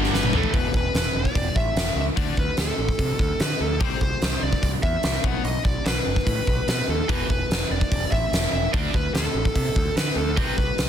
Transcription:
Already playing: picked electric bass G1, overdriven electric guitar G2 D3 G3
0.04 snare
0.14 lead electric guitar B4, snare
0.23 high tom
0.33 picked electric bass A1, overdriven electric guitar A2 E3 A3, lead electric guitar A4, mid tom
0.43 floor tom
0.53 picked electric bass E1, overdriven electric guitar E2 B2 E3, lead electric guitar B4, kick, open hi-hat
0.74 picked electric bass E1, lead electric guitar B4, kick
0.94 picked electric bass E1, lead electric guitar B4, snare, open hi-hat
1.14 picked electric bass E1, lead electric guitar D5
1.25 kick
1.35 picked electric bass E1, kick, open hi-hat
1.56 picked electric bass A1, lead electric guitar E5, kick
1.76 picked electric bass E1, snare, open hi-hat
1.95 picked electric bass C#2, lead electric guitar E5
2.16 picked electric bass D2, overdriven electric guitar D3 A3 D4, lead electric guitar D5, kick, open hi-hat
2.37 picked electric bass D2, lead electric guitar B4, kick
2.57 picked electric bass D2, lead electric guitar A4, snare, open hi-hat
2.78 picked electric bass A1
2.89 kick
2.99 picked electric bass C3, kick, open hi-hat
3.19 picked electric bass D2, kick
3.40 picked electric bass D3, lead electric guitar B4, snare, open hi-hat
3.60 picked electric bass D2, lead electric guitar A4
3.80 picked electric bass C2, overdriven electric guitar C3 G3 C4, lead electric guitar C5, kick, open hi-hat
4.01 picked electric bass C2, lead electric guitar C5, kick
4.22 picked electric bass C2, snare, open hi-hat
4.42 picked electric bass C2, lead electric guitar D5
4.53 kick
4.63 picked electric bass C2, lead electric guitar D5, kick, open hi-hat
4.82 picked electric bass E2, lead electric guitar E5, kick
5.03 picked electric bass C2, snare, open hi-hat
5.24 picked electric bass B1, overdriven electric guitar B2 F#3 B3, lead electric guitar F#5, kick
5.44 picked electric bass B1, lead electric guitar D#5, open hi-hat
5.65 picked electric bass B1, lead electric guitar D5, kick
5.86 picked electric bass B1, lead electric guitar B4, snare, open hi-hat
6.06 picked electric bass F#1
6.16 kick
6.27 picked electric bass A2, kick, open hi-hat
6.47 picked electric bass B1, kick
6.68 picked electric bass B2, lead electric guitar B4, snare, open hi-hat
6.88 picked electric bass D#2, lead electric guitar A4
7.09 picked electric bass E1, overdriven electric guitar E2 B2 E3, lead electric guitar B4, kick, open hi-hat
7.30 picked electric bass E1, lead electric guitar B4, kick
7.50 picked electric bass E1, snare, open hi-hat
7.70 picked electric bass E1, lead electric guitar D5
7.81 kick
7.92 picked electric bass E1, kick, open hi-hat
8.12 picked electric bass A1, lead electric guitar E5, kick
8.32 picked electric bass E1, snare, open hi-hat
8.52 picked electric bass E1, lead electric guitar E5
8.73 picked electric bass D2, overdriven electric guitar D3 A3 D4, lead electric guitar D5, kick, open hi-hat
8.94 picked electric bass D2, lead electric guitar B4, kick
9.14 picked electric bass D2, lead electric guitar A4, snare, open hi-hat
9.34 picked electric bass A1
9.45 kick
9.56 picked electric bass C3, kick, open hi-hat
9.76 picked electric bass D2, kick
9.96 picked electric bass D3, lead electric guitar B4, snare, open hi-hat
10.16 picked electric bass D2, lead electric guitar A4
10.37 picked electric bass C2, overdriven electric guitar C3 G3 C4, lead electric guitar B4, kick, open hi-hat
10.57 picked electric bass C2, lead electric guitar B4, kick
10.78 picked electric bass C2, snare, open hi-hat

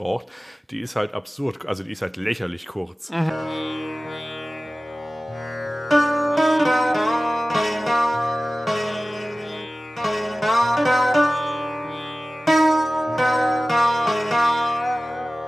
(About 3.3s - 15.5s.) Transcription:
Already playing: tanpura D#2 A#2 D#3, sitar D#3
3.41 tanpura D#3
4.04 tanpura D#3
4.66 tanpura D#2
5.27 tanpura A#2
5.65 tanpura A#2
5.91 sitar D4
6.27 tanpura D#3
6.37 sitar D#4
6.59 sitar D4
6.65 sitar B3
6.89 tanpura D#3
6.94 sitar G#3
7.11 sitar A#3
7.50 tanpura D#2, sitar A#3
7.54 sitar G#3
7.86 sitar A#3
8.13 tanpura A#2
8.67 sitar G#3
8.75 tanpura D#3
9.35 tanpura D#3
9.97 tanpura D#2, sitar A#3
10.04 sitar G#3
10.42 sitar A#3
10.61 tanpura A#2
10.77 sitar D4
10.85 sitar B3
11.14 sitar D4
11.22 tanpura D#3
11.84 tanpura D#3
12.45 tanpura D#2, sitar D#4
13.07 tanpura A#2
13.18 sitar B3
13.69 tanpura D#3, sitar A#3
14.07 sitar G#3
14.31 tanpura D#3, sitar A#3
14.84 sitar B3
14.95 tanpura D#2, sitar A#3
15.14 sitar B3
15.27 sitar A#3

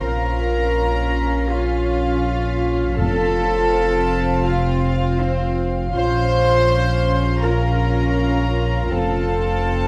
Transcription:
Already playing: violin section F5, ambient pad F5
0.02 double bass section A#1, sub bass A#1, viola section C#4 F4, french horn section C#4 F4, ambient pad F4 C#5, cello section A#4, violin section A#5 F6 B6
0.40 celesta A#4
1.50 cello section F4, violin section F5
2.97 sub bass F1, double bass section F1, timpani F2, french horn section C4, viola section C4, cello section A4, ambient pad C5 F5, violin section F5 A5
3.73 celesta C5
4.46 cello section F4, violin section F5
5.20 cello section C4, violin section C5
5.94 double bass section A#1, sub bass A#1, viola section C#4 F4, french horn section C#4 F4, ambient pad C#4 F4, cello section C5, violin section C6
7.42 french horn section C#4 F4, cello section A#4, violin section A#5
8.90 double bass section F1, sub bass F1, french horn section C4 F4, viola section C4, cello section A4, ambient pad C5 F5, violin section F5 A5

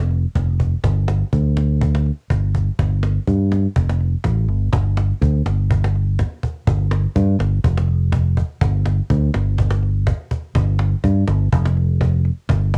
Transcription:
Already playing: fingered electric bass F1
0.11 cajon slap
0.35 fingered electric bass F1, cajon bass, cajon slap
0.60 cajon bass
0.83 fingered electric bass G1, cajon bass, cajon slap
1.08 cajon slap
1.33 fingered electric bass D2, cajon bass
1.57 cajon slap
1.81 cajon bass
1.95 cajon slap
2.06 cajon slap
2.30 fingered electric bass G1, cajon bass, cajon slap
2.55 cajon bass
2.79 fingered electric bass G1, cajon bass, cajon slap
3.03 cajon slap
3.27 fingered electric bass G2, cajon bass
3.52 cajon slap
3.76 fingered electric bass F1, cajon bass
3.90 cajon slap
4.01 cajon slap
4.24 fingered electric bass A1, cajon bass, cajon slap
4.48 fingered electric bass G1, cajon slap
4.73 fingered electric bass G1, cajon bass, cajon slap
4.97 cajon slap
5.21 fingered electric bass D2, cajon bass
5.46 fingered electric bass G1, cajon slap
5.71 cajon bass
5.84 cajon slap
5.95 cajon slap
6.19 cajon bass, cajon slap
6.43 cajon bass
6.67 fingered electric bass G1, cajon bass, cajon slap
6.91 cajon slap
7.16 fingered electric bass G2, cajon bass
7.39 fingered electric bass G1, cajon slap
7.64 fingered electric bass F1, cajon bass
7.78 cajon slap
7.88 cajon slap
8.12 cajon bass, cajon slap
8.37 cajon bass
8.61 fingered electric bass G1, cajon bass, cajon slap
8.85 cajon slap
9.10 fingered electric bass D2, cajon bass
9.34 fingered electric bass G1, cajon slap
9.58 cajon bass
9.70 cajon slap
9.83 cajon slap
10.07 cajon bass, cajon slap
10.31 cajon bass
10.55 fingered electric bass G1, cajon bass, cajon slap
10.79 cajon slap
11.04 fingered electric bass G2, cajon bass
11.27 fingered electric bass G1, cajon slap
11.52 fingered electric bass F1, cajon bass
11.65 cajon slap
11.77 cajon slap
12.01 cajon bass, cajon slap
12.25 cajon slap
12.49 fingered electric bass G1, cajon bass, cajon slap
12.74 cajon slap

